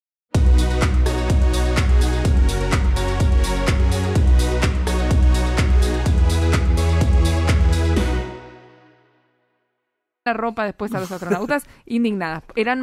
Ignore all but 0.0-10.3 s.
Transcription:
0.34 detuned saw bass B1, string section F#3 B3 D#4, supersaw synth D#4 F#4 B4, kick, closed hi-hat, ride, tambourine
0.46 closed hi-hat
0.58 open hi-hat, tambourine
0.70 detuned saw bass B1, supersaw synth D#4 F#4 B4, closed hi-hat, tambourine
0.82 kick, clap, closed hi-hat, ride, tambourine
0.94 closed hi-hat
1.06 detuned saw bass B1, supersaw synth D#4 F#4 C#5, cross-stick, open hi-hat, tambourine
1.18 closed hi-hat, tambourine
1.30 kick, closed hi-hat, ride, tambourine
1.41 detuned saw bass B1, supersaw synth D#4 F#4 C#5, closed hi-hat
1.54 open hi-hat, tambourine
1.65 closed hi-hat, tambourine
1.77 kick, clap, closed hi-hat, ride, tambourine
1.89 detuned saw bass B1, supersaw synth D#4 F#4 G#4, closed hi-hat
2.01 open hi-hat, tambourine
2.13 closed hi-hat, tambourine
2.25 detuned saw bass F#1, string section F#3 C#4 A#4, supersaw synth C#4 F#4 A#4, kick, closed hi-hat, ride, tambourine
2.37 closed hi-hat
2.49 open hi-hat, tambourine
2.61 detuned saw bass F#1, supersaw synth C#4 F#4 A#4, closed hi-hat, tambourine
2.72 kick, clap, closed hi-hat, ride, tambourine
2.84 closed hi-hat
2.96 detuned saw bass F#1, supersaw synth C#4 F#4 C#5, open hi-hat, tambourine
3.08 closed hi-hat, tambourine
3.20 kick, closed hi-hat, ride, tambourine
3.32 detuned saw bass F#1, supersaw synth C#4 F#4 C#5, closed hi-hat
3.44 open hi-hat, tambourine
3.56 closed hi-hat, tambourine
3.68 kick, clap, closed hi-hat, ride, tambourine
3.80 detuned saw bass F#2, supersaw synth C#4 F#4 G#4, closed hi-hat
3.92 open hi-hat, tambourine
4.04 closed hi-hat, tambourine
4.15 detuned saw bass B1, string section F#3 B3 D#4, supersaw synth D#4 F#4 B4, kick, closed hi-hat, ride, tambourine
4.27 closed hi-hat
4.39 open hi-hat, tambourine
4.51 detuned saw bass B1, supersaw synth D#4 F#4 B4, closed hi-hat, tambourine
4.63 kick, clap, closed hi-hat, ride, tambourine
4.75 closed hi-hat
4.87 detuned saw bass B1, supersaw synth D#4 F#4 C#5, cross-stick, open hi-hat, tambourine
4.99 closed hi-hat, tambourine
5.11 kick, closed hi-hat, ride, tambourine
5.23 detuned saw bass B1, supersaw synth D#4 F#4 C#5, closed hi-hat
5.34 open hi-hat, tambourine
5.46 closed hi-hat, tambourine
5.58 kick, clap, closed hi-hat, ride, tambourine
5.70 detuned saw bass B1, supersaw synth D#4 F#4 G#4, closed hi-hat
5.82 open hi-hat, tambourine
5.94 closed hi-hat, tambourine
6.06 detuned saw bass E2, string section E3 G#4, supersaw synth E4 G#4 B4, kick, closed hi-hat, ride, tambourine
6.18 closed hi-hat
6.30 open hi-hat, tambourine
6.42 detuned saw bass E2, supersaw synth E4 G#4 B4, tambourine
6.53 kick, clap, closed hi-hat, ride, tambourine
6.65 closed hi-hat
6.77 detuned saw bass E2, supersaw synth E4 G#4 C#5, open hi-hat, tambourine
6.89 closed hi-hat, tambourine
7.01 kick, closed hi-hat, ride, tambourine
7.13 detuned saw bass E2, supersaw synth E4 G#4 C#5, closed hi-hat
7.25 open hi-hat, tambourine
7.37 closed hi-hat, tambourine
7.49 kick, clap, closed hi-hat, ride, tambourine
7.61 detuned saw bass E2, supersaw synth E4 G#4 B4, closed hi-hat
7.73 open hi-hat, tambourine
7.84 closed hi-hat, tambourine
7.96 detuned saw bass B1, string section B2 F#3 D#4, supersaw synth D#4 F#4 B4, snare, open hi-hat

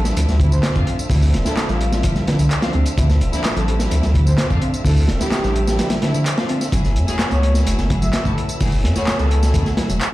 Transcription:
Already playing: sub bass A1, tonewheel organ D3 F3 A3 C4 E5, picked electric bass G3
0.05 string section F3 C4 D4 E4, snare, tambourine
0.17 sub bass D2, picked electric bass F3, closed hi-hat, tambourine
0.28 sub bass D2, picked electric bass G3, snare, tambourine
0.40 picked electric bass D3, string section F3 C4 D4 E4, kick, closed hi-hat
0.52 picked electric bass D3, soft synth lead C5, tambourine
0.63 soft synth lead C5, snare, clap, closed hi-hat, tambourine
0.76 sub bass F2, string section F3 C4 D4 F4, kick, tambourine
0.87 picked electric bass C4, closed hi-hat
0.99 tambourine
1.10 sub bass D2, picked electric bass D3, string section F3 C4 D4 E4, kick, open hi-hat, tambourine
1.22 tambourine
1.34 sub bass D1, snare, closed hi-hat
1.45 string section F3 C4 D4 E4, soft synth lead A4, snare, tambourine
1.57 soft synth lead A4, snare, clap, closed hi-hat, tambourine
1.68 sub bass A1, string section F3 C4 D4 E4, picked electric bass G3, soft synth lead F4, snare, tambourine
1.81 closed hi-hat
1.92 string section F3 C4 D4 E4, snare, tambourine
2.03 sub bass D1, picked electric bass F3, kick, closed hi-hat, tambourine
2.16 picked electric bass G3, snare, tambourine
2.27 picked electric bass D3, string section F3 C4 D4 E4, snare, closed hi-hat
2.39 sub bass C2, picked electric bass D3, closed hi-hat, tambourine
2.51 clap, closed hi-hat, tambourine
2.62 string section F3 C4 D4 F4, snare, closed hi-hat, tambourine
2.73 sub bass D2, picked electric bass C4, closed hi-hat
2.86 closed hi-hat, tambourine
2.98 sub bass D2, picked electric bass D3, string section F3 C4 D4 E4, kick, closed hi-hat, tambourine
3.10 snare, tambourine
3.21 sub bass D1, closed hi-hat
3.33 string section F3 C4 D4 E4, snare, tambourine
3.44 snare, clap, closed hi-hat, tambourine
3.56 sub bass A1, string section F3 C4 D4 E4, picked electric bass G3, soft synth lead A4, closed hi-hat, tambourine
3.68 soft synth lead A4, closed hi-hat
3.80 string section F3 C4 D4 E4, snare, tambourine
3.91 sub bass D2, picked electric bass F3, closed hi-hat, tambourine
4.03 sub bass D2, picked electric bass G3, snare, tambourine
4.14 picked electric bass D3, string section F3 C4 D4 E4, kick, closed hi-hat
4.27 picked electric bass D3, soft synth lead C5, tambourine
4.38 soft synth lead C5, snare, clap, closed hi-hat, tambourine
4.50 sub bass F2, string section F3 C4 D4 F4, kick, tambourine
4.62 picked electric bass C4, closed hi-hat
4.74 tambourine
4.85 sub bass D2, picked electric bass D3, string section F3 C4 D4 E4, soft synth lead A4, kick, open hi-hat, tambourine
4.97 soft synth lead A4, tambourine
5.08 sub bass D1, snare, closed hi-hat
5.20 string section F3 C4 D4 E4, soft synth lead G4, snare, tambourine
5.32 snare, clap, closed hi-hat, tambourine
5.44 sub bass A1, string section F3 C4 D4 E4, picked electric bass G3, snare, tambourine
5.56 closed hi-hat
5.67 string section F3 C4 D4 E4, soft synth lead G4, snare, tambourine
5.79 picked electric bass F3, soft synth lead G4, snare, closed hi-hat, tambourine
5.90 picked electric bass G3, snare, closed hi-hat, tambourine
6.02 picked electric bass D3, string section F3 C4 D4 E4, snare, closed hi-hat
6.14 picked electric bass D3, tambourine
6.26 clap, closed hi-hat, tambourine
6.38 string section F3 C4 D4 F4, snare, tambourine
6.49 picked electric bass C4, closed hi-hat
6.61 snare, tambourine
6.72 sub bass F#1, tonewheel organ C#3 E3 F#3 A3, picked electric bass F#3, string section A3 E4 F#4 G#4, kick, closed hi-hat, tambourine
6.85 snare, tambourine
6.96 sub bass F#2, closed hi-hat
7.08 string section A3 E4 F#4 G#4, snare, tambourine
7.19 snare, clap, closed hi-hat, tambourine
7.31 sub bass C#2, string section A3 E4 F#4 G#4, picked electric bass B3, soft synth lead C#5, closed hi-hat, tambourine
7.43 soft synth lead C#5, closed hi-hat
7.54 string section A3 E4 F#4 G#4, snare, tambourine
7.66 sub bass F#1, picked electric bass A3, closed hi-hat, tambourine
7.78 sub bass F#1, picked electric bass B3, snare, tambourine
7.90 picked electric bass F#3, string section A3 E4 F#4 G#4, kick, closed hi-hat
8.02 picked electric bass F#3, soft synth lead E5, tambourine
8.13 soft synth lead E5, snare, clap, closed hi-hat, tambourine
8.25 sub bass A1, string section A3 E4 F#4 A4, kick, tambourine
8.37 picked electric bass E4, closed hi-hat
8.49 tambourine
8.60 sub bass F#1, picked electric bass F#3, string section A3 E4 F#4 G#4, kick, open hi-hat, tambourine
8.72 tambourine
8.84 sub bass F#2, snare, closed hi-hat
8.96 string section A3 E4 F#4 G#4, soft synth lead C#5, snare, tambourine
9.07 soft synth lead C#5, snare, clap, closed hi-hat, tambourine
9.18 sub bass C#2, string section A3 E4 F#4 G#4, picked electric bass B3, soft synth lead A4, snare, tambourine
9.31 closed hi-hat
9.43 string section A3 E4 F#4 G#4, snare, tambourine
9.54 sub bass F#2, picked electric bass A3, kick, closed hi-hat, tambourine
9.66 picked electric bass B3, snare, tambourine
9.77 picked electric bass F#3, string section A3 E4 F#4 G#4, snare, closed hi-hat
9.90 sub bass E1, picked electric bass F#3, closed hi-hat, tambourine
10.01 clap, closed hi-hat, tambourine

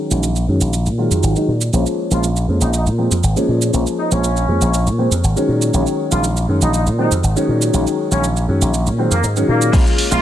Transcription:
0.11 slap bass A#1, grand piano D#3 F#3 G#3 C#4, cabasa
0.23 cabasa
0.36 cabasa
0.48 slap bass F#2, grand piano D#3 F#3 G#3 C#4
0.61 slap bass A#1, cabasa
0.73 cabasa
0.86 slap bass A#2, cabasa
0.98 grand piano D#3 F#3 G#3 F4
1.11 slap bass F2, cabasa
1.23 slap bass G#1, cabasa
1.36 grand piano D#3 F#3 G#3 D#4, cabasa
1.48 slap bass A#2
1.61 cabasa
1.73 slap bass A#1, grand piano F3 G#3 A#3 C#4, cabasa
1.86 cabasa
2.11 slap bass A#1, grand piano F3 G#3 A#3 C#4, horn section F4, cabasa
2.23 cabasa
2.36 cabasa
2.48 slap bass F2, grand piano F3 G#3 A#3 C#4
2.61 slap bass A#1, horn section D#4, cabasa
2.74 horn section D#4, cabasa
2.86 slap bass A#2, cabasa
2.98 grand piano F3 G#3 A#3 C4
3.11 slap bass F2, cabasa
3.23 slap bass G#1, cabasa
3.36 grand piano F3 G#3 A#3 C#4, cabasa
3.48 slap bass A#2
3.62 cabasa
3.73 slap bass A#1, grand piano F3 G#3 A#3 C#4, cabasa
3.87 cabasa
3.98 horn section D#4
4.11 slap bass A#1, grand piano F3 G#3 A#3 C#4, horn section C#4, cabasa
4.24 cabasa
4.37 cabasa
4.48 slap bass F2, grand piano F3 G#3 A#3 C#4
4.61 slap bass A#1, cabasa
4.74 cabasa
4.86 slap bass A#2, cabasa
4.98 grand piano F3 G#3 A#3 C4
5.11 slap bass F2, cabasa
5.24 slap bass G#1, cabasa
5.36 grand piano D#3 F#3 G#3 C#4, cabasa
5.49 slap bass A#2
5.62 cabasa
5.73 slap bass A#1, grand piano D#3 F#3 G#3 C#4, cabasa
5.87 cabasa
6.11 slap bass A#1, grand piano D#3 F#3 G#3 C#4, horn section F4, cabasa
6.24 cabasa
6.37 cabasa
6.48 slap bass F#2, grand piano D#3 F#3 G#3 C#4
6.61 slap bass A#1, horn section D#4, cabasa
6.74 horn section D#4, cabasa
6.86 slap bass A#2, cabasa
6.98 grand piano D#3 F#3 G#3 C4, horn section D#4
7.12 slap bass F2, cabasa
7.23 slap bass G#1, cabasa
7.36 grand piano D#3 F#3 G#3 C#4, cabasa
7.49 slap bass A#2
7.62 cabasa
7.73 slap bass A#1, grand piano D#3 F#3 G#3 C#4, cabasa
7.87 cabasa
8.11 slap bass A#1, grand piano D#3 F#3 G#3 C#4, horn section C#4, cabasa
8.24 cabasa
8.37 cabasa
8.48 slap bass F#2, grand piano D#3 F#3 G#3 C#4
8.61 slap bass A#1, cabasa
8.74 cabasa
8.86 slap bass A#2, cabasa
8.98 grand piano D#3 F#3 G#3 C4
9.11 slap bass F2, horn section A#3, cabasa
9.24 slap bass G#2, cabasa
9.36 grand piano D#3 F#3 G#3 C#4, cabasa
9.48 slap bass A#2, horn section A#3
9.62 cabasa
9.73 slap bass A#1, grand piano G#3 A#3 C#4 F4, kick, crash, cabasa
9.87 cabasa
9.98 open hi-hat
10.11 slap bass A#1, grand piano G#3 A#3 C#4 F4, horn section F4, cabasa

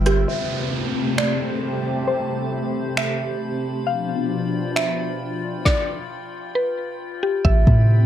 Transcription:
Already playing: 808-style bass G1, analog synth pad D3 G3 B3 E5, synth texture F4 G5 B5
0.06 synth pluck G4, cross-stick, closed hi-hat
0.28 analog synth pad C3 A3 C4 G4, synth texture G4 C5 A5 B5, synth pluck E5, downlifter
1.18 synth pluck D5, finger snap
2.07 synth pluck C5
2.97 synth pluck E5, finger snap
3.87 analog synth pad B2 F3 D4, synth texture F4 G5, synth pluck F5
4.76 synth pluck E5, finger snap
5.65 synth pluck D5, kick, snare
6.55 synth pluck B4
7.23 synth pluck G4
7.45 808-style bass A1, analog synth pad C3 A3 C4 G4, synth texture C4 G5 B5, synth pluck E5, kick
7.67 808-style bass A2, kick

